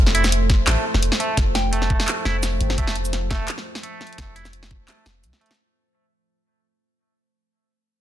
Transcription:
0.00 0.66 F1 loud
0.00 5.55 F3 medium
0.00 5.55 A3 medium
0.00 5.55 C5 medium
0.07 snare soft
0.15 0.25 E4 medium
0.15 closed hi-hat soft
0.24 snare medium
0.24 shaker soft
0.32 closed hi-hat medium
0.50 kick loud
0.50 snare soft
0.67 0.76 A1 loud
0.67 0.84 A3 medium
0.67 clap loud
0.67 snare medium
0.67 closed hi-hat medium
0.94 1.10 F1 loud
0.94 snare medium
1.03 closed hi-hat medium
1.12 snare medium
1.20 1.37 A3 loud
1.20 closed hi-hat soft
1.37 2.07 F1 loud
1.37 kick loud
1.37 snare medium
1.37 closed hi-hat medium
1.55 1.76 G5 medium
1.55 snare medium
1.55 closed hi-hat soft
1.73 2.24 A3 loud
1.73 closed hi-hat medium
1.82 snare soft
1.90 kick loud
2.00 snare medium
2.08 clap loud
2.08 closed hi-hat medium
2.25 2.59 F1 medium
2.25 2.36 E4 medium
2.25 snare medium
2.43 snare medium
2.43 closed hi-hat medium
2.43 shaker medium
2.60 2.77 G1 medium
2.60 closed hi-hat soft
2.70 snare medium
2.78 3.47 F1 loud
2.78 2.95 A3 medium
2.78 kick loud
2.78 closed hi-hat medium
2.87 snare medium
2.96 closed hi-hat soft
3.05 shaker soft
3.13 snare medium
3.13 closed hi-hat medium
3.31 3.47 A3 loud
3.31 kick loud
3.31 snare medium
3.48 clap loud
3.48 closed hi-hat medium
3.58 snare medium
3.75 snare medium
3.83 4.34 A3 loud
3.83 closed hi-hat medium
4.01 snare medium
4.01 closed hi-hat soft
4.07 closed hi-hat soft
4.13 closed hi-hat soft
4.18 4.87 F1 loud
4.18 kick loud
4.18 snare medium
4.18 closed hi-hat medium
4.36 4.46 E4 medium
4.36 closed hi-hat soft
4.45 snare medium
4.45 shaker soft
4.53 closed hi-hat medium
4.63 snare medium
4.71 kick loud
4.88 5.05 A3 medium
4.88 clap loud
4.88 snare medium
4.88 closed hi-hat medium
5.06 5.25 F1 loud
5.06 snare medium
5.06 shaker soft
5.24 5.32 C2 loud
5.24 closed hi-hat medium
5.24 shaker medium
5.33 snare medium
5.41 5.52 A3 loud
5.41 closed hi-hat soft
5.46 closed hi-hat soft
5.51 snare medium
5.51 closed hi-hat soft
5.55 closed hi-hat soft

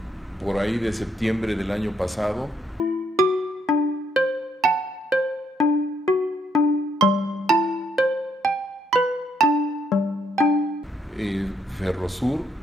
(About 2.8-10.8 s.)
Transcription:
2.80 3.19 A3 medium
2.80 3.19 E4 medium
2.80 3.19 C5 medium
2.80 3.22 C6 medium
3.19 5.12 F#4 medium
3.19 4.11 D6 medium
3.69 5.59 D4 medium
4.16 5.11 C5 medium
4.64 6.55 F#5 medium
4.64 5.55 A5 medium
5.12 7.02 C5 medium
5.60 6.54 D4 medium
6.08 7.02 F#4 medium
6.55 7.02 D4 medium
7.01 8.95 G3 medium
7.01 7.51 C6 medium
7.49 8.95 E4 medium
7.49 8.49 A5 medium
7.98 8.95 C5 medium
8.45 8.96 G5 medium
8.93 10.83 B4 medium
8.93 9.39 B5 medium
9.41 10.39 D4 medium
9.41 10.36 A5 medium
9.92 10.83 G3 medium
10.38 10.83 D4 medium
10.38 10.61 G5 medium

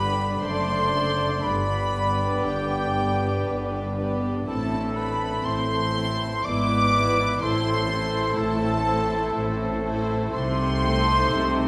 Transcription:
0.00 0.30 G1 medium
0.00 0.30 G2 medium
0.00 0.42 D3 medium
0.00 4.43 D3 medium
0.00 0.38 B3 medium
0.00 0.42 D4 medium
0.00 5.40 D4 medium
0.00 0.38 G4 medium
0.00 0.42 G4 medium
0.00 0.42 B4 medium
0.00 0.43 B4 loud
0.00 4.43 D5 medium
0.00 0.43 B5 loud
0.42 1.33 F#1 medium
0.42 1.33 F#2 medium
0.42 1.45 A3 medium
0.42 0.94 A3 medium
0.42 0.94 D4 medium
0.42 0.93 A4 medium
0.42 1.45 A4 medium
0.42 1.44 C5 loud
0.42 0.93 D5 medium
0.42 1.46 C6 loud
0.42 1.45 C6 loud
0.95 1.44 A3 medium
0.95 1.44 D4 medium
0.95 1.44 A4 medium
0.95 1.44 D5 medium
1.44 2.32 G1 loud
1.44 2.32 G2 medium
1.44 4.44 B3 medium
1.44 4.43 G4 medium
1.44 2.46 B4 loud
1.44 2.44 B5 loud
1.44 2.43 B5 loud
1.94 2.94 B3 medium
1.94 2.94 D4 medium
1.94 2.93 G4 medium
1.94 2.93 B4 medium
2.44 3.34 G1 loud
2.44 3.34 G2 medium
2.44 3.98 G4 medium
2.44 3.94 G5 loud
2.44 3.95 G5 loud
2.94 3.95 B3 medium
2.94 3.95 D4 medium
2.94 3.95 G4 medium
2.94 3.95 B4 medium
3.46 4.36 G1 medium
3.46 4.36 G2 medium
3.96 4.47 B3 medium
3.96 4.47 D4 medium
3.96 4.46 G4 medium
3.96 4.46 B4 medium
4.47 5.33 A1 loud
4.47 5.33 A2 loud
4.47 10.29 E3 medium
4.47 6.41 A3 medium
4.47 4.96 C4 medium
4.47 4.94 E4 medium
4.47 10.17 E4 medium
4.47 4.95 A4 medium
4.47 4.99 A4 medium
4.47 6.15 A4 medium
4.47 4.93 A5 loud
4.47 4.97 A5 medium
4.96 5.94 C4 medium
4.96 5.92 E4 medium
4.96 5.93 A4 medium
4.96 5.45 B4 medium
4.96 5.47 B5 medium
4.96 5.44 B5 loud
5.45 6.34 A1 medium
5.45 6.33 A2 medium
5.45 6.45 C4 medium
5.45 6.46 C5 loud
5.45 6.45 C6 loud
5.45 6.46 C6 loud
5.93 6.45 C4 medium
5.93 6.43 E4 medium
5.93 6.44 A4 medium
6.44 7.31 G#1 medium
6.44 7.31 G#2 medium
6.44 7.26 G#3 medium
6.44 7.40 B3 medium
6.44 6.93 B3 medium
6.44 6.92 E4 medium
6.44 6.93 E4 medium
6.44 6.93 B4 medium
6.44 7.45 B4 medium
6.44 7.42 D5 loud
6.44 7.42 D6 loud
6.94 7.42 B3 medium
6.94 7.41 E4 medium
6.94 7.42 E4 medium
6.94 7.41 B4 medium
7.42 8.27 A1 loud
7.42 8.26 A2 medium
7.42 7.89 A3 medium
7.42 11.67 A3 medium
7.42 11.67 C4 medium
7.42 7.89 E4 medium
7.42 7.89 A4 medium
7.42 11.67 A4 medium
7.42 8.39 C5 loud
7.42 7.89 C5 medium
7.42 8.36 C6 loud
7.42 8.39 C6 loud
7.90 8.84 A3 medium
7.90 8.84 E4 medium
7.90 8.84 A4 medium
7.90 8.84 C5 medium
8.37 9.23 A1 loud
8.37 9.23 A2 medium
8.37 9.84 A4 loud
8.37 9.84 A5 loud
8.86 9.82 A3 medium
8.86 9.82 E4 medium
8.86 9.83 A4 medium
8.86 9.82 C5 medium
9.35 10.22 A1 loud
9.35 10.22 A2 medium
9.84 10.32 A3 medium
9.84 10.32 E4 medium
9.84 10.32 A4 medium
9.84 10.33 C5 medium
10.33 11.21 C2 loud
10.33 11.20 C3 loud
10.33 11.67 C3 loud
10.33 11.67 D#4 loud
10.33 11.67 C5 loud
10.33 11.67 C6 loud
10.83 11.67 A3 medium
10.83 11.67 D#4 medium
10.83 11.67 A4 medium
10.83 11.67 C5 medium
11.32 11.67 C2 loud
11.32 11.67 C3 loud

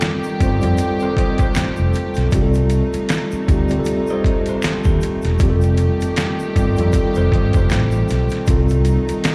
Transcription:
0.00 2.30 D#3 medium
0.00 0.31 G3 medium
0.00 9.34 A3 medium
0.00 0.32 C4 medium
0.00 0.32 F4 medium
0.00 2.30 G4 medium
0.00 0.33 A4 medium
0.00 finger snap medium
0.00 snare loud
0.00 closed hi-hat medium
0.00 shaker medium
0.23 shaker soft
0.39 0.58 G1 medium
0.39 0.60 G3 medium
0.39 0.60 C4 medium
0.39 0.61 F4 medium
0.39 0.61 C5 medium
0.39 kick medium
0.39 closed hi-hat medium
0.39 shaker soft
0.61 0.76 F2 medium
0.61 2.00 G3 medium
0.61 2.00 C4 medium
0.61 2.01 F4 medium
0.61 2.02 A4 medium
0.61 closed hi-hat medium
0.61 shaker soft
0.77 closed hi-hat medium
0.77 shaker medium
1.00 1.17 A4 medium
1.00 1.17 C5 medium
1.00 shaker soft
1.17 1.39 C5 medium
1.17 1.38 D#5 medium
1.17 kick medium
1.17 closed hi-hat medium
1.38 2.29 A4 medium
1.38 2.29 C5 medium
1.38 kick medium
1.38 closed hi-hat soft
1.38 shaker soft
1.55 finger snap medium
1.55 muted fretless electric bass stroke medium
1.55 snare loud
1.55 closed hi-hat medium
1.55 shaker medium
1.76 1.92 F1 medium
1.76 shaker soft
1.93 closed hi-hat medium
1.93 shaker soft
2.14 2.30 B1 medium
2.14 snare soft
2.14 closed hi-hat soft
2.14 shaker soft
2.31 2.81 C2 loud
2.31 5.37 C3 medium
2.31 3.39 G3 medium
2.31 3.39 C4 medium
2.31 5.37 D#4 medium
2.31 3.40 F4 medium
2.31 kick loud
2.31 closed hi-hat medium
2.31 shaker medium
2.36 2.41 G4 medium
2.42 3.44 A4 medium
2.54 closed hi-hat soft
2.54 shaker medium
2.70 closed hi-hat medium
2.70 shaker soft
2.93 muted fretless electric bass stroke soft
2.93 closed hi-hat soft
2.93 shaker soft
3.09 finger snap medium
3.09 snare loud
3.09 closed hi-hat medium
3.09 shaker medium
3.31 muted fretless electric bass stroke soft
3.31 shaker soft
3.47 3.79 D2 medium
3.47 3.67 G3 medium
3.47 3.68 C4 medium
3.47 3.69 F4 medium
3.47 3.69 G4 medium
3.47 kick medium
3.47 closed hi-hat medium
3.47 shaker soft
3.69 5.08 G3 medium
3.69 5.08 C4 medium
3.69 5.09 F4 medium
3.69 closed hi-hat soft
3.69 shaker soft
3.73 3.77 G4 medium
3.79 5.13 A4 loud
3.85 closed hi-hat medium
3.85 shaker medium
4.07 4.46 D#5 medium
4.07 shaker soft
4.11 4.46 C5 medium
4.24 kick medium
4.24 closed hi-hat medium
4.46 4.63 A4 medium
4.46 4.63 C5 medium
4.46 closed hi-hat soft
4.46 shaker soft
4.62 4.85 F4 medium
4.62 4.84 A4 medium
4.62 finger snap medium
4.62 muted fretless electric bass stroke medium
4.62 snare loud
4.62 closed hi-hat medium
4.62 shaker medium
4.84 4.99 D#2 medium
4.84 5.38 D#4 medium
4.84 5.38 G4 medium
4.84 kick medium
4.84 shaker medium
5.01 closed hi-hat medium
5.01 shaker soft
5.22 5.37 E1 medium
5.22 snare soft
5.22 closed hi-hat soft
5.22 shaker soft
5.39 5.88 F1 medium
5.39 8.44 D#3 medium
5.39 6.46 G3 medium
5.39 6.47 C4 medium
5.39 6.48 F4 medium
5.39 8.44 G4 medium
5.39 kick loud
5.39 closed hi-hat medium
5.39 shaker medium
5.43 5.49 G4 medium
5.50 6.51 A4 loud
5.61 closed hi-hat soft
5.61 shaker soft
5.77 closed hi-hat medium
5.77 shaker soft
6.01 muted fretless electric bass stroke soft
6.01 closed hi-hat soft
6.01 shaker medium
6.16 finger snap medium
6.16 snare loud
6.16 closed hi-hat medium
6.16 shaker medium
6.39 shaker soft
6.55 6.74 G1 medium
6.55 6.75 G3 medium
6.55 6.76 C4 medium
6.55 6.76 F4 medium
6.55 6.77 A4 medium
6.55 kick medium
6.55 closed hi-hat soft
6.55 shaker soft
6.76 6.92 F2 medium
6.76 8.15 G3 medium
6.76 8.16 C4 medium
6.76 8.17 F4 medium
6.76 closed hi-hat soft
6.76 shaker soft
6.80 8.17 A4 medium
6.93 kick medium
6.93 closed hi-hat medium
6.93 shaker medium
7.14 7.30 F1 medium
7.14 7.32 A4 medium
7.14 7.32 C5 medium
7.14 closed hi-hat soft
7.14 shaker soft
7.32 7.50 G1 medium
7.32 7.54 C5 medium
7.32 7.54 D#5 medium
7.32 kick medium
7.32 closed hi-hat soft
7.53 7.68 F1 medium
7.53 8.45 A4 medium
7.53 8.45 C5 medium
7.53 kick medium
7.53 closed hi-hat soft
7.53 shaker soft
7.70 8.02 A1 loud
7.70 finger snap medium
7.70 snare loud
7.70 closed hi-hat medium
7.70 shaker medium
7.91 shaker soft
8.08 8.28 B1 medium
8.08 snare soft
8.08 closed hi-hat medium
8.08 shaker soft
8.29 snare soft
8.29 closed hi-hat soft
8.29 shaker soft
8.46 8.96 C2 medium
8.46 9.34 D#3 medium
8.46 9.34 G3 medium
8.46 9.34 C4 medium
8.46 9.34 D#4 medium
8.46 9.34 F4 medium
8.46 kick loud
8.46 closed hi-hat medium
8.46 shaker medium
8.51 9.34 A4 medium
8.69 closed hi-hat soft
8.69 shaker medium
8.85 closed hi-hat medium
8.85 shaker soft
9.08 muted fretless electric bass stroke soft
9.08 closed hi-hat soft
9.08 shaker soft
9.24 finger snap medium
9.24 snare loud
9.24 closed hi-hat medium
9.24 shaker medium

